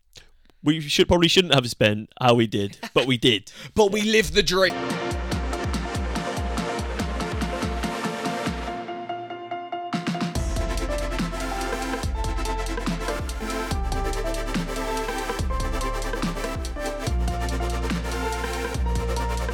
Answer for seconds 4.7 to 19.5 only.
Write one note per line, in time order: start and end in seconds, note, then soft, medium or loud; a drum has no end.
4.70 8.64 A#2 medium
4.70 5.30 C4 medium
4.70 8.64 C4 medium
4.70 8.64 D4 medium
4.70 4.88 F4 medium
4.70 5.30 F4 medium
4.70 5.30 A4 medium
4.70 5.30 A#4 medium
4.70 5.30 D5 loud
4.70 4.88 F5 medium
4.70 riser medium
4.90 4.93 F5 medium
4.90 snare medium
4.90 closed hi-hat medium
5.01 5.20 F4 medium
5.01 5.20 F5 medium
5.01 5.06 A#5 medium
5.11 5.19 A#5 medium
5.11 kick medium
5.11 closed hi-hat medium
5.22 5.27 C5 medium
5.32 6.14 C4 medium
5.32 5.45 F4 medium
5.32 6.14 F4 medium
5.32 6.14 A4 medium
5.32 6.14 A#4 medium
5.32 6.14 D5 loud
5.32 5.45 F5 medium
5.32 5.40 A#5 medium
5.32 kick loud
5.32 snare medium
5.32 closed hi-hat medium
5.43 5.48 C5 medium
5.53 5.72 F4 medium
5.53 5.61 A4 loud
5.53 5.72 F5 medium
5.53 closed hi-hat medium
5.64 kick loud
5.74 5.77 F5 medium
5.74 snare medium
5.74 closed hi-hat medium
5.85 6.04 F4 medium
5.85 6.04 F5 medium
5.85 5.90 A#5 medium
5.95 6.03 A#5 medium
5.95 kick loud
5.95 closed hi-hat medium
6.06 6.11 C5 medium
6.16 6.98 C4 medium
6.16 6.98 F4 medium
6.16 6.29 F4 medium
6.16 6.98 A4 medium
6.16 6.98 A#4 medium
6.16 6.98 D5 loud
6.16 6.29 F5 medium
6.16 6.24 A#5 medium
6.16 snare medium
6.16 closed hi-hat medium
6.27 6.32 C5 medium
6.37 6.56 F4 medium
6.37 6.45 A4 loud
6.37 6.56 F5 medium
6.37 kick loud
6.37 closed hi-hat medium
6.58 6.61 F5 medium
6.58 snare medium
6.58 closed hi-hat medium
6.69 6.88 F4 medium
6.69 6.88 F5 medium
6.69 6.74 A#5 medium
6.79 6.87 A#5 medium
6.79 kick medium
6.79 closed hi-hat medium
6.90 6.95 C5 medium
7.00 7.40 C4 medium
7.00 7.40 F4 medium
7.00 7.13 F4 medium
7.00 7.40 A4 medium
7.00 7.40 A#4 medium
7.00 7.40 D5 loud
7.00 7.13 F5 loud
7.00 7.08 A#5 medium
7.00 kick loud
7.00 snare medium
7.00 closed hi-hat medium
7.11 7.16 C5 medium
7.21 7.40 F4 medium
7.21 7.29 A4 loud
7.21 7.40 F5 medium
7.21 snare medium
7.21 closed hi-hat medium
7.32 kick loud
7.42 7.82 C4 medium
7.42 7.82 F4 medium
7.42 7.55 F4 medium
7.42 7.82 A4 medium
7.42 7.82 A#4 medium
7.42 7.82 D5 loud
7.42 7.55 F5 loud
7.42 7.50 A#5 medium
7.42 snare medium
7.42 closed hi-hat medium
7.53 7.58 C5 medium
7.62 7.82 F4 medium
7.62 7.71 A4 loud
7.62 7.82 F5 loud
7.62 kick loud
7.62 snare medium
7.62 closed hi-hat medium
7.83 8.24 C4 medium
7.83 8.24 F4 medium
7.83 7.97 F4 medium
7.83 8.24 A4 medium
7.83 8.24 A#4 medium
7.83 8.24 D5 loud
7.83 7.97 F5 loud
7.83 7.92 A#5 medium
7.83 snare medium
7.83 closed hi-hat medium
7.95 7.99 C5 medium
8.04 8.24 F4 medium
8.04 8.13 A4 loud
8.04 8.24 F5 medium
8.04 snare medium
8.04 closed hi-hat medium
8.25 8.66 C4 medium
8.25 8.39 F4 medium
8.25 8.66 F4 medium
8.25 8.66 A4 medium
8.25 8.66 A#4 medium
8.25 8.66 D5 loud
8.25 8.39 F5 loud
8.25 8.34 A#5 medium
8.25 snare medium
8.25 closed hi-hat medium
8.37 8.42 C5 medium
8.46 8.66 F4 medium
8.46 8.55 A4 loud
8.46 8.66 F5 medium
8.46 kick medium
8.46 snare medium
8.46 closed hi-hat medium
8.67 8.81 F4 medium
8.67 8.81 F5 loud
8.88 9.02 F4 medium
8.88 9.02 F5 loud
9.09 9.23 F4 medium
9.09 9.23 F5 loud
9.30 9.44 F4 medium
9.30 9.44 F5 loud
9.51 9.65 F4 medium
9.51 9.65 F5 loud
9.72 9.86 F4 medium
9.72 9.86 F5 loud
9.93 10.07 F4 medium
9.93 10.07 F5 loud
9.93 snare medium
10.07 snare medium
10.14 10.28 F4 medium
10.14 10.28 F5 loud
10.21 snare loud
10.35 12.01 F1 medium
10.35 11.38 C4 medium
10.35 11.38 E4 medium
10.35 10.49 E4 medium
10.35 11.38 F4 medium
10.35 11.38 A4 medium
10.35 11.38 E5 loud
10.35 10.49 E5 loud
10.35 kick loud
10.35 closed hi-hat medium
10.35 crash loud
10.35 impact medium
10.56 10.75 E4 medium
10.56 10.75 E5 loud
10.56 kick medium
10.56 closed hi-hat medium
10.77 closed hi-hat medium
10.89 11.07 D4 medium
10.89 11.07 D5 medium
10.98 closed hi-hat medium
11.19 snare loud
11.19 closed hi-hat medium
11.40 11.70 C4 medium
11.40 11.70 E4 medium
11.40 11.70 F4 medium
11.40 11.70 A4 medium
11.40 11.70 F5 medium
11.40 closed hi-hat medium
11.51 11.76 G4 medium
11.51 11.76 G5 medium
11.61 closed hi-hat medium
11.72 12.01 C4 loud
11.72 12.01 E4 medium
11.72 12.01 F4 medium
11.72 12.01 A4 medium
11.72 12.01 G5 loud
11.72 cross-stick medium
11.82 closed hi-hat medium
11.93 cross-stick medium
12.03 13.69 F1 medium
12.03 13.06 C4 medium
12.03 13.06 E4 medium
12.03 13.06 F4 medium
12.03 13.06 A4 medium
12.03 13.06 E5 loud
12.03 kick loud
12.03 closed hi-hat medium
12.15 12.33 A4 medium
12.15 12.33 A5 loud
12.24 kick medium
12.24 closed hi-hat medium
12.45 12.64 A4 medium
12.45 12.64 A5 loud
12.45 closed hi-hat medium
12.66 closed hi-hat medium
12.77 cross-stick medium
12.87 snare loud
12.87 closed hi-hat medium
13.08 13.38 C4 medium
13.08 13.27 D4 medium
13.08 13.38 E4 medium
13.08 13.38 F4 medium
13.08 13.38 A4 medium
13.08 13.27 D5 medium
13.08 13.38 F5 medium
13.08 cross-stick medium
13.08 closed hi-hat medium
13.19 kick medium
13.29 closed hi-hat medium
13.40 13.59 A3 medium
13.40 13.69 C4 loud
13.40 13.69 E4 medium
13.40 13.69 F4 medium
13.40 13.59 A4 medium
13.40 13.69 A4 medium
13.40 13.69 G5 loud
13.50 closed hi-hat medium
13.71 15.37 D1 medium
13.71 14.74 C4 medium
13.71 14.74 E4 medium
13.71 14.74 G4 medium
13.71 13.84 G4 medium
13.71 14.74 A4 medium
13.71 14.74 D5 loud
13.71 13.84 G5 loud
13.71 kick loud
13.71 closed hi-hat medium
13.92 14.11 G4 medium
13.92 14.11 G5 medium
13.92 kick medium
13.92 closed hi-hat medium
14.13 closed hi-hat medium
14.24 14.43 E4 medium
14.24 14.43 E5 medium
14.34 closed hi-hat medium
14.55 snare loud
14.55 closed hi-hat medium
14.76 15.05 C4 medium
14.76 15.05 E4 medium
14.76 15.05 G4 medium
14.76 15.06 A4 medium
14.76 15.06 E5 medium
14.76 closed hi-hat medium
14.87 15.12 A4 medium
14.87 15.12 A5 medium
14.97 closed hi-hat medium
15.08 15.37 C4 loud
15.08 15.37 E4 medium
15.08 15.37 G4 medium
15.08 15.37 A4 medium
15.08 15.37 G5 loud
15.08 cross-stick medium
15.18 closed hi-hat medium
15.29 cross-stick medium
15.39 17.05 D1 medium
15.39 16.42 C4 medium
15.39 16.42 E4 medium
15.39 16.42 G4 medium
15.39 16.42 A4 medium
15.39 16.42 D5 loud
15.39 kick loud
15.39 closed hi-hat medium
15.50 15.69 C5 medium
15.50 15.69 C6 loud
15.60 kick medium
15.60 closed hi-hat medium
15.81 16.00 C5 medium
15.81 16.00 C6 loud
15.81 closed hi-hat medium
16.02 closed hi-hat medium
16.13 cross-stick medium
16.23 snare loud
16.23 closed hi-hat medium
16.43 16.53 C4 medium
16.43 16.63 E4 medium
16.43 16.53 E4 medium
16.43 16.53 G4 medium
16.43 16.53 A4 medium
16.43 16.63 E5 medium
16.43 16.53 E5 loud
16.43 cross-stick medium
16.43 closed hi-hat medium
16.55 17.04 C4 loud
16.55 17.04 E4 medium
16.55 17.04 G4 medium
16.55 17.04 A4 medium
16.55 17.04 G5 loud
16.55 kick medium
16.65 closed hi-hat medium
16.76 16.95 D4 medium
16.76 16.95 D5 medium
16.86 closed hi-hat medium
17.07 18.73 A#1 medium
17.07 18.10 C4 medium
17.07 17.20 F4 medium
17.07 18.10 F4 medium
17.07 18.10 A4 medium
17.07 18.10 A#4 medium
17.07 18.10 D5 loud
17.07 17.20 F5 medium
17.07 kick loud
17.07 closed hi-hat medium
17.27 17.47 F4 medium
17.27 17.47 F5 medium
17.27 kick medium
17.27 closed hi-hat medium
17.49 closed hi-hat medium
17.60 17.79 F4 medium
17.60 17.79 F5 loud
17.70 closed hi-hat medium
17.91 snare loud
17.91 closed hi-hat medium
18.12 18.41 C4 medium
18.12 18.41 F4 medium
18.12 18.41 A4 medium
18.12 18.41 A#4 medium
18.12 18.41 F5 medium
18.12 closed hi-hat medium
18.22 18.48 A4 medium
18.22 18.48 A5 medium
18.32 closed hi-hat medium
18.44 18.72 C4 medium
18.44 18.72 F4 medium
18.44 18.72 A4 medium
18.44 18.72 A#4 medium
18.44 18.72 G5 loud
18.44 cross-stick medium
18.53 closed hi-hat medium
18.65 cross-stick medium
18.74 19.54 A#1 medium
18.74 19.54 C4 loud
18.74 19.54 F4 medium
18.74 19.54 A4 medium
18.74 19.54 A#4 medium
18.74 19.54 D5 loud
18.74 kick loud
18.74 closed hi-hat medium
18.86 19.05 A#4 medium
18.86 19.05 A#5 loud
18.95 kick medium
18.95 closed hi-hat medium
19.16 19.36 A#4 medium
19.16 19.36 A#5 medium
19.16 closed hi-hat medium
19.37 closed hi-hat medium
19.49 cross-stick medium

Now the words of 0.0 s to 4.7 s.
We should probably shouldn't have spent how we did, but we did. But we live the dream.